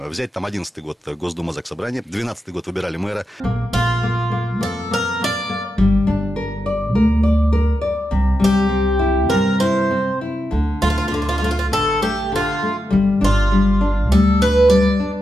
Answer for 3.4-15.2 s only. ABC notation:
X:1
M:4/4
L:1/16
Q:1/4=101
K:Gdor
V:1 name="Twelve-string acoustic guitar"
z2 F6 A2 B2 d3 z | z16 | z2 G6 B2 c4 z2 | z2 F/2 F/2 F/2 F/2 F/2 F/2 F/2 F/2 F/2 F/2 F/2 z/2 A2 G2 F3 z |
z2 F6 A2 =B2 d3 z |]
V:2 name="Nylon-string guitar"
B,2 B,2 B,2 B,2 B,2 B,2 B,2 B,2 | G,2 D2 B2 d2 B2 d2 B2 d2 | C,2 G,2 C2 E2 C2 E2 C2 E2 | D,2 A,2 D,2 A,2 D,2 A,2 D,2 A,2 |
G,2 D2 G,2 D2 G,2 D2 G,2 D2 |]
V:3 name="Upright bass" clef=bass
B,,,2 B,,,6 F,,8 | G,,,2 G,,,6 D,,8 | C,,2 C,,6 G,,8 | D,,2 D,,6 A,,,8 |
G,,,2 G,,,6 D,,8 |]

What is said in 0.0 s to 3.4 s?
Взять там 11 год Госдума Заксобрания, 12 год выбирали мэра,